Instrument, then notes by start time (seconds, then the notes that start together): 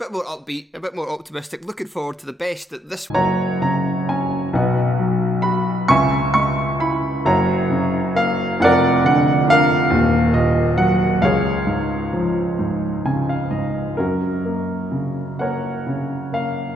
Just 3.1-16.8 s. grand piano
3.14 F#1 F#2 C#5 F#5 A#5
3.62 C#3 A#5
4.09 C#4 G#5
4.53 B1 B2 B4 D#5 F#5
4.99 F#3
5.42 F#4 B5
5.88 C#2 C#3 E5 G#5 C#6
6.34 G#3 C#6
6.80 E4 B5
7.25 F#1 F#2 C#5 F#5 A#5
7.70 C#3
8.15 A#3 F5
8.60 F1 F2 F#5
8.64 A#4 D5
9.04 D3 F#5
9.48 D4 A#4 F5
9.90 D#1 D#2
10.34 A#2 D#5
10.77 F#3 F#5
11.22 C#2 G#4 C#5 F5
11.67 G#2
12.13 F3
12.59 G#2
13.05 C#3 G#5
13.29 F5
13.51 G#2 D#5
13.97 F#2 C#4 F#4 A#4
14.45 A#3
14.92 C#3
15.39 A#3 A#4 C#5 F#5
15.87 C#3
16.33 A#3 F5